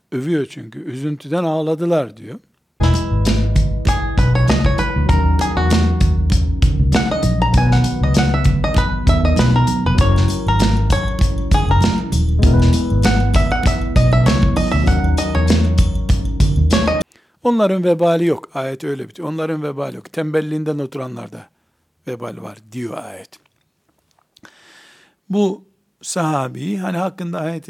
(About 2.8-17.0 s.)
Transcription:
Already playing: tine electric piano G#3 E4 B4 D#5
2.82 five-string banjo E4, snare
2.94 closed hi-hat, muted conga
3.11 fingered electric bass G#1
3.25 snare, closed hi-hat, high conga
3.55 kick, closed hi-hat, low conga
3.85 five-string banjo G#4, kick, closed hi-hat, muted conga
4.18 fingered electric bass B1, five-string banjo B4, kick, closed hi-hat
4.35 five-string banjo C#5
4.48 fingered electric bass C#2, five-string banjo D#5, snare, closed hi-hat, high conga
4.65 five-string banjo C#5, kick
4.78 five-string banjo B4, closed hi-hat, high conga
4.96 fingered electric bass D2
5.06 fingered electric bass D#2, tine electric piano F#3 C#4, five-string banjo A#4, kick, closed hi-hat
5.11 tine electric piano D#4 A#4
5.39 five-string banjo G#4, closed hi-hat, muted conga
5.57 fingered electric bass E2, five-string banjo F#4
5.70 snare, closed hi-hat, high conga
6.01 fingered electric bass D#2, kick, closed hi-hat
6.30 kick, closed hi-hat, muted conga
6.62 muted fingered electric bass stroke, kick, closed hi-hat, low conga
6.80 fingered electric bass C#2
6.92 five-string banjo F#5, snare, closed hi-hat, high conga
7.11 five-string banjo D#5
7.23 fingered electric bass A#1, closed hi-hat, high conga
7.42 five-string banjo A#5
7.52 fingered electric bass B1, tine electric piano F#3 B3, kick, closed hi-hat, muted conga
7.57 tine electric piano D#3 B4, five-string banjo G#5
7.71 five-string banjo F#5, snare
7.84 closed hi-hat, muted conga
8.01 fingered electric bass C#2, five-string banjo D#5
8.14 snare, closed hi-hat, high conga
8.18 five-string banjo F#5
8.34 five-string banjo E5
8.44 kick, closed hi-hat, low conga
8.64 five-string banjo D#5
8.74 five-string banjo B4, kick, closed hi-hat, muted conga
9.05 fingered electric bass D#2, tine electric piano F#3 B3 D#4, kick, closed hi-hat
9.09 tine electric piano A#4, five-string banjo E5
9.25 five-string banjo D#5
9.36 fingered electric bass B1, five-string banjo B4, snare, closed hi-hat, high conga
9.56 five-string banjo A#4
9.67 closed hi-hat, high conga
9.85 fingered electric bass F1, five-string banjo B4
9.95 tine electric piano F#3 C#4, kick, closed hi-hat, muted triangle
9.99 fingered electric bass F#1, tine electric piano E4 A#4, five-string banjo C#5
10.16 snare, muted triangle
10.28 closed hi-hat, muted conga, triangle
10.46 fingered electric bass G#1, five-string banjo A#4, muted triangle
10.59 snare, closed hi-hat, high conga, muted triangle
10.77 muted triangle
10.90 five-string banjo C#5, kick, closed hi-hat, triangle
11.08 muted triangle
11.19 kick, closed hi-hat, muted conga, muted triangle
11.38 muted triangle
11.51 five-string banjo G#4, muted fingered electric bass stroke, kick, closed hi-hat, low conga, triangle
11.68 fingered electric bass F#1, five-string banjo A#4, muted triangle
11.81 snare, closed hi-hat, high conga, muted triangle
11.98 muted triangle
12.12 fingered electric bass D#1, closed hi-hat, high conga, triangle
12.29 muted triangle
12.39 tine electric piano G#3 B3, muted triangle
12.43 fingered electric bass E1, tine electric piano E4 A#4, kick, closed hi-hat, muted conga
12.54 tine electric piano B4
12.60 snare, muted triangle
12.73 closed hi-hat, muted conga, triangle
12.90 fingered electric bass G#1, muted triangle
13.02 five-string banjo F#5, snare, closed hi-hat, high conga, muted triangle
13.20 muted triangle
13.34 five-string banjo E5, kick, closed hi-hat, low conga, triangle
13.51 five-string banjo F#5, muted triangle
13.63 five-string banjo E5, kick, closed hi-hat, muted conga, muted triangle
13.82 muted triangle
13.96 fingered electric bass B1, five-string banjo D#5, kick, closed hi-hat, triangle
14.12 five-string banjo E5, muted triangle
14.26 fingered electric bass C#2, five-string banjo C#5, snare, closed hi-hat, high conga, muted triangle
14.42 kick, muted triangle
14.56 five-string banjo D#5, open hi-hat, high conga, triangle
14.71 fingered electric bass D2, five-string banjo E5, muted triangle
14.83 tine electric piano F#3 C#4, muted triangle
14.87 fingered electric bass D#2, tine electric piano D#4 A#4, five-string banjo F#5, kick, closed hi-hat
15.04 muted triangle
15.17 five-string banjo D#5, closed hi-hat, muted conga, triangle
15.35 fingered electric bass E2, five-string banjo C#5, muted triangle
15.47 snare, closed hi-hat, high conga, muted triangle
15.65 muted triangle
15.78 kick, closed hi-hat, triangle
15.95 muted triangle
16.09 kick, closed hi-hat, muted conga, muted triangle
16.25 muted triangle
16.40 muted fingered electric bass stroke, kick, closed hi-hat, low conga, triangle
16.56 fingered electric bass D#2, muted triangle
16.70 five-string banjo C#5, snare, closed hi-hat, high conga, muted triangle
16.86 five-string banjo D#5, muted triangle

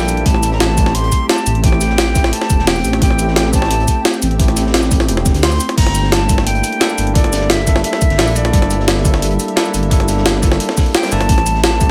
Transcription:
Already playing: detuned saw bass A#1, ambient pad G3 G4 E5, tine electric piano A#3 D4 E4 A4, flute G5
0.09 closed hi-hat, cabasa
0.17 closed hi-hat
0.25 detuned saw bass A1, tine electric piano A3 C4 E4 G4, ambient pad C4 G5, flute A5, kick, closed hi-hat
0.34 snare
0.43 closed hi-hat, cabasa
0.52 flute A#5, snare
0.60 flute A5, snare, closed hi-hat
0.69 snare
0.76 tine electric piano A3 C4 E4 G4, kick, closed hi-hat, cabasa
0.86 snare
0.95 detuned saw bass A1, flute C6, closed hi-hat
1.04 closed hi-hat
1.12 kick, closed hi-hat, cabasa
1.29 flute A5, snare, closed hi-hat
1.38 cabasa
1.46 detuned saw bass A1, closed hi-hat, cabasa
1.55 closed hi-hat
1.62 tine electric piano A3 C4 E4 G4, flute G5, kick, closed hi-hat
1.72 snare
1.80 snare, closed hi-hat, cabasa
1.90 snare
1.98 detuned saw bass A1, snare, closed hi-hat
2.06 snare
2.14 tine electric piano A3 C4 E4 G4, kick, snare, closed hi-hat, cabasa
2.23 snare
2.33 flute A5, closed hi-hat
2.41 snare
2.50 detuned saw bass E1, kick, closed hi-hat, cabasa
2.59 snare
2.67 flute G5, snare, closed hi-hat, open hi-hat
2.76 cabasa
2.85 detuned saw bass A1, closed hi-hat, cabasa
2.93 snare, closed hi-hat
3.00 detuned saw bass A1, tine electric piano A3 C4 E4 G4, flute G5, kick, closed hi-hat
3.10 snare
3.18 closed hi-hat, cabasa
3.28 snare
3.36 flute G5, snare, closed hi-hat
3.45 snare
3.52 tine electric piano A3 C4 E4 G4, flute A5, kick, closed hi-hat, cabasa
3.62 snare
3.71 detuned saw bass A1, closed hi-hat
3.80 closed hi-hat
3.88 kick, closed hi-hat, cabasa
4.05 snare, closed hi-hat
4.14 cabasa
4.22 detuned saw bass A1, closed hi-hat, cabasa
4.31 closed hi-hat
4.38 tine electric piano A3 C4 E4 G4, kick, closed hi-hat
4.48 snare, closed hi-hat
4.56 snare, closed hi-hat, cabasa
4.66 snare
4.74 detuned saw bass A1, snare, closed hi-hat
4.83 snare, cabasa
4.90 tine electric piano A3 C4 E4 G4, kick, closed hi-hat, cabasa
5.00 snare, closed hi-hat
5.08 detuned saw bass E1, closed hi-hat
5.17 snare
5.25 kick, snare, closed hi-hat, cabasa
5.34 detuned saw bass D2, snare, closed hi-hat
5.43 flute C6, snare, closed hi-hat, open hi-hat, cabasa
5.52 snare, cabasa
5.60 closed hi-hat, cabasa
5.69 snare, closed hi-hat
5.76 detuned saw bass G1, ambient pad G3 G4 E5, tine electric piano A3 A#3 D4 E4, flute A#5, kick, closed hi-hat, crash
5.86 snare, closed hi-hat
5.94 closed hi-hat, cabasa
6.04 snare
6.12 flute A5, snare, closed hi-hat
6.21 snare
6.28 tine electric piano A#3 D4 E4 A4, kick, closed hi-hat, cabasa
6.38 snare
6.47 detuned saw bass G1, flute G5, closed hi-hat
6.55 closed hi-hat
6.63 closed hi-hat, cabasa
6.72 closed hi-hat
6.80 tine electric piano A#3 D4 E4 A4, snare, closed hi-hat
6.90 cabasa
6.98 detuned saw bass G1, closed hi-hat, cabasa
7.07 closed hi-hat
7.14 tine electric piano A#3 D4 E4 A4, flute D5, kick, closed hi-hat
7.24 snare, closed hi-hat
7.33 snare, closed hi-hat, cabasa
7.41 snare
7.50 detuned saw bass G1, flute E5, snare, closed hi-hat
7.59 snare
7.66 tine electric piano A#3 D4 E4 A4, kick, snare, closed hi-hat, cabasa
7.75 snare
7.84 flute E5, closed hi-hat
7.92 snare
8.02 kick, closed hi-hat, cabasa
8.10 detuned saw bass G1, snare, closed hi-hat
8.18 detuned saw bass A#1, tine electric piano A#3 D4 E4 A4, snare, closed hi-hat, open hi-hat
8.28 cabasa
8.36 flute D5, closed hi-hat, cabasa
8.45 snare, closed hi-hat
8.52 detuned saw bass G1, tine electric piano A#3 D4 E4 A4, kick, closed hi-hat
8.62 snare, closed hi-hat
8.71 closed hi-hat, cabasa
8.80 snare
8.88 snare, closed hi-hat
8.97 snare
9.04 tine electric piano A#3 D4 E4 A4, kick, closed hi-hat, cabasa
9.14 snare
9.22 detuned saw bass G1, closed hi-hat
9.40 closed hi-hat, cabasa
9.48 closed hi-hat
9.56 tine electric piano A#3 D4 E4 A4, snare, closed hi-hat
9.66 cabasa
9.74 detuned saw bass G1, closed hi-hat, cabasa
9.83 closed hi-hat
9.90 tine electric piano A#3 D4 E4 A4, kick, closed hi-hat
10.00 snare, closed hi-hat
10.08 snare, closed hi-hat, cabasa
10.17 snare
10.25 detuned saw bass G1, snare, closed hi-hat
10.35 snare
10.42 tine electric piano A#3 D4 E4 A4, kick, snare, closed hi-hat, cabasa
10.52 snare
10.60 closed hi-hat
10.69 snare
10.77 kick, snare, closed hi-hat, open hi-hat, cabasa
10.86 closed hi-hat
10.95 flute G5, snare, closed hi-hat
11.03 tine electric piano A#3 D4 E4 C5, snare, open hi-hat, cabasa
11.11 detuned saw bass G1, tine electric piano A#3 D4 E4 A4, flute A5, closed hi-hat, cabasa
11.21 detuned saw bass G1, snare, closed hi-hat
11.28 detuned saw bass A1, tine electric piano A3 E4 G4, ambient pad C4 A4 G5, kick, closed hi-hat
11.38 snare, closed hi-hat
11.46 closed hi-hat, cabasa
11.55 snare
11.64 flute A5, snare, closed hi-hat
11.72 snare
11.80 tine electric piano A3 C4 E4 G4, kick, closed hi-hat, cabasa

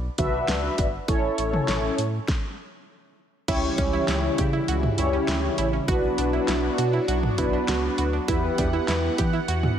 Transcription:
0.18 analog synth bass B1, analog polysynth D4 F#4 B4 E5, kick, closed hi-hat, mid tom
0.48 analog synth bass C#2, snare, closed hi-hat
0.78 analog synth bass G1, kick, closed hi-hat
1.08 analog synth bass A1, analog polysynth C#4 E4 A4 C#5, kick, closed hi-hat
1.38 analog synth bass A1, closed hi-hat
1.53 mid tom
1.68 analog synth bass A1, snare, closed hi-hat
1.98 analog synth bass A2, closed hi-hat
2.28 kick, snare
3.48 analog synth bass C#2, analog synth pad C#3 E3 G3 E4, analog polysynth C#4 E4 G4 C#5, synth arpeggio sound E4, kick, closed hi-hat, crash
3.78 analog synth bass C#2, synth arpeggio sound C#4, kick, closed hi-hat
3.93 synth arpeggio sound E4
4.08 analog synth bass C#2, synth arpeggio sound E4, snare, closed hi-hat
4.38 analog synth bass C#3, synth arpeggio sound G4, kick, closed hi-hat
4.53 synth arpeggio sound E4
4.68 analog synth bass C#2, synth arpeggio sound F#4, closed hi-hat
4.83 mid tom
4.98 analog synth bass C#2, analog polysynth C#4 E4 G4 C#5, synth arpeggio sound E4, closed hi-hat
5.13 synth arpeggio sound C#4
5.28 analog synth bass D2, synth arpeggio sound E4, snare, closed hi-hat
5.58 analog synth bass A1, synth arpeggio sound E4, closed hi-hat
5.73 synth arpeggio sound C#4
5.88 analog synth bass B1, analog synth pad F#3 B3 D4 F#4, analog polysynth B3 D4 F#4 B4, synth arpeggio sound F#4, kick, closed hi-hat
6.18 analog synth bass B1, synth arpeggio sound D4, closed hi-hat
6.33 synth arpeggio sound E4
6.48 analog synth bass B1, synth arpeggio sound E4, snare, closed hi-hat
6.78 analog synth bass B2, synth arpeggio sound F#4, closed hi-hat
6.93 synth arpeggio sound E4
7.08 analog synth bass B1, synth arpeggio sound F#4, closed hi-hat
7.23 mid tom
7.38 analog synth bass B1, analog polysynth B3 D4 F#4 B4, synth arpeggio sound E4, kick, closed hi-hat
7.53 synth arpeggio sound D4
7.68 analog synth bass C#2, synth arpeggio sound F#4, snare, closed hi-hat
7.98 analog synth bass D2, synth arpeggio sound F#4, closed hi-hat
8.13 synth arpeggio sound D4
8.28 analog synth bass E2, analog synth pad E3 B3 F#5, analog polysynth B3 E4 G4 B4, synth arpeggio sound E4, kick, closed hi-hat
8.58 analog synth bass E2, synth arpeggio sound D4, kick, closed hi-hat
8.73 synth arpeggio sound E4
8.88 analog synth bass E2, synth arpeggio sound E4, snare, closed hi-hat
9.18 analog synth bass E3, synth arpeggio sound G4, kick, closed hi-hat
9.33 synth arpeggio sound E4
9.48 analog synth bass E2, synth arpeggio sound F#4, closed hi-hat
9.63 mid tom

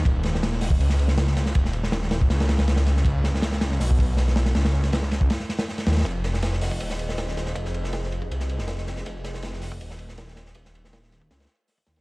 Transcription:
0.05 detuned saw bass D#1, kick, ride
0.23 snare, ride
0.35 snare
0.43 snare, ride
0.52 snare
0.61 snare, open hi-hat
0.70 kick
0.80 detuned saw bass C#2, ride
0.90 snare
0.99 ride
1.08 snare
1.18 snare, ride
1.27 snare
1.37 snare, ride
1.46 snare
1.55 detuned saw bass D#1, kick, ride
1.65 snare
1.73 ride
1.83 snare
1.92 snare, ride
2.02 snare
2.11 snare, ride
2.21 kick
2.30 detuned saw bass C#2, snare, ride
2.40 snare, ride
2.49 snare, ride
2.58 detuned saw bass C#2, snare, ride
2.68 snare, ride
2.76 snare, ride
2.86 snare, ride
2.97 snare
3.05 detuned saw bass C#2, kick, ride
3.24 snare, ride
3.35 snare
3.42 snare, ride
3.52 snare
3.61 snare, ride
3.71 snare
3.80 detuned saw bass B1, snare, open hi-hat
3.91 kick
3.99 kick, ride
4.17 snare, ride
4.28 snare
4.36 snare, ride
4.46 snare, ride
4.55 detuned saw bass C#2, snare, ride
4.65 snare, ride
4.73 snare
4.84 snare, ride
4.93 snare, ride
5.02 snare
5.11 snare, ride
5.21 kick
5.30 snare, ride
5.40 snare
5.49 snare, ride
5.59 snare, ride
5.68 snare
5.78 snare, ride
5.86 detuned saw bass D#2, snare, ride
5.92 snare, ride
5.97 snare, ride
6.00 snare, ride
6.05 detuned saw bass F1, ambient pad F4 G#4 C5 D#5, kick, ride
6.24 snare, ride
6.34 snare
6.42 snare, ride
6.53 snare
6.61 snare, open hi-hat
6.71 kick
6.80 detuned saw bass D#1, ride
6.90 snare
6.99 ride
7.09 snare
7.18 snare, ride
7.28 snare
7.37 snare, ride
7.46 snare
7.55 detuned saw bass F1, kick, ride
7.65 snare
7.74 ride
7.84 snare
7.93 snare, ride
8.03 snare
8.12 ride
8.22 kick
8.30 detuned saw bass C2, ambient pad A#4, ride
8.40 snare
8.49 ride
8.59 detuned saw bass F1, snare
8.68 snare, ride
8.78 snare
8.87 snare, ride
8.97 snare
9.06 detuned saw bass F1, kick, ride
9.24 snare, ride
9.34 snare
9.42 snare, ride
9.53 snare
9.62 snare, open hi-hat
9.72 kick
9.80 detuned saw bass D#1, ride
9.90 snare
9.99 ride
10.09 snare
10.18 snare, ride
10.28 snare
10.36 snare, ride
10.46 snare
10.55 detuned saw bass D#1, ambient pad F#4 A#4 C#5, kick, ride
10.65 snare
10.75 ride
10.85 snare
10.93 snare, ride
11.03 snare
11.12 snare, ride
11.21 kick
11.30 detuned saw bass C#2, snare, ride
11.40 snare, ride
11.44 snare, ride
11.68 snare, open hi-hat
11.78 kick
11.86 detuned saw bass D#2, snare, ride
11.96 snare, ride

